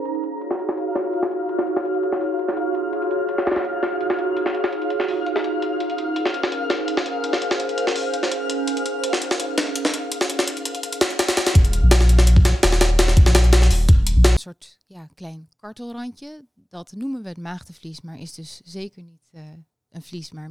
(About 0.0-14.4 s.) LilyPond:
<<
  \new Staff \with { instrumentName = "Synth texture" } { \time 4/4 \key ees \dorian \tempo 4 = 167 f''1~ | f''1~ | f''1~ | f''1~ |
f''1~ | f''1~ | f''1~ | f''1 |
r1 | r1 | }
  \new Staff \with { instrumentName = "Ambient pad" } { \time 4/4 \key ees \dorian <ees' f' ges' aes' des''>1~ | <ees' f' ges' aes' des''>1~ | <ees' f' ges' aes' des''>1~ | <ees' f' ges' aes' des''>1 |
<des' bes' c''>1~ | <des' bes' c''>1~ | <des' bes' c''>1~ | <des' bes' c''>1 |
r1 | r1 | }
  \new Staff \with { instrumentName = "Sub bass" } { \clef bass \time 4/4 \key ees \dorian r1 | r1 | r1 | r1 |
r1 | r1 | r1 | r1 |
ees,,8. bes,,2 r16 ees,,4~ | ees,,8. bes,,4~ bes,,16 ees,,8 ees,,8. bes,,8. | }
  \new DrumStaff \with { instrumentName = "Drums" } \drummode { \time 4/4 hh16 hh16 hh8 hh16 sn16 hh16 sn16 hh8 <hh sn>8 hh16 sn16 hh8 | hh16 sn16 hh16 sn16 hh16 hh16 hh16 sn16 hho8 hh16 sn16 hh8 hh8 | hh16 hh16 hh8 hh16 sn16 <hh sn>32 <hh sn>32 <hh sn>16 hh8 <hh sn>8 hh16 sn16 hh8 | hh16 sn16 hh16 sn16 hh16 hh16 hh16 sn16 hho8 hh16 sn16 hh8 hh8 |
hh16 hh16 hh8 hh16 sn16 hh16 sn16 hh8 <hh sn>8 hh16 sn16 hh8 | hh16 sn16 hh16 sn16 hh16 hh16 hh16 sn16 hho8 hh16 sn16 hh8 hh8 | hh16 hh16 hh8 hh16 sn16 hh16 sn16 hh8 <hh sn>8 hh16 sn16 hh8 | hh16 sn16 hh16 sn16 hh16 hh16 hh16 hh16 hh16 hh16 <hh sn>16 hh16 <hh sn>16 <hh sn>16 <hh sn>16 <hh sn>16 |
<hh bd>16 hh16 hh8 <hh sn>16 sn16 hh16 sn16 hh16 bd16 <hh sn>8 <hh sn>16 sn16 <hh sn>8 | <hh sn>16 sn16 <hh bd>16 sn16 <hh sn>16 hh16 <hh sn>16 sn16 hho8 <hh bd>8 hh8 <hh sn>8 | }
>>